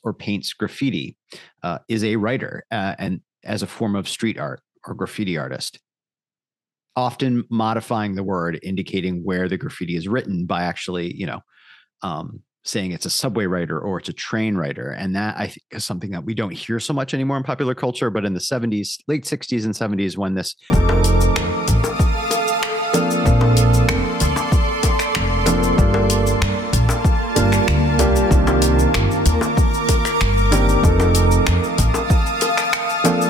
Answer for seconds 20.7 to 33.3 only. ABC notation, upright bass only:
X:1
M:4/4
L:1/8
Q:1/4=95
K:Fmix
V:1 name="Upright bass" clef=bass
F,,,2 F,, A,,, z4 | B,,,2 F,,, D,, z2 F,,,2 | G,,,2 G,, B,,, z G,,, D,, C,, | C,,2 G,,, E,, z2 G,,,2 |
F,,,2 F,, A,,, z4 |]